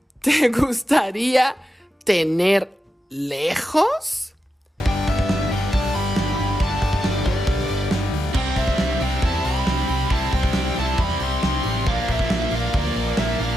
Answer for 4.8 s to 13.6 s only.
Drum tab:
CC |----------------|----------------|x---------------|----------------|
HH |o-o-o-o-o-o-o-o-|o-o-o-o-o-o-o-o-|--o-o-o-o-o-o-o-|o-o-o-o-o-o-o-o-|
SD |----o-------o---|----o----o--o---|----o-------o---|----o----o--o---|
BD |o-oo----o-------|o-oo--o-o-------|o-oo----o-------|o-oo----o-------|

CC |----------------|
HH |o-o-o-o-o-o-o-o-|
SD |----o----o--o---|
BD |o-oo----o-------|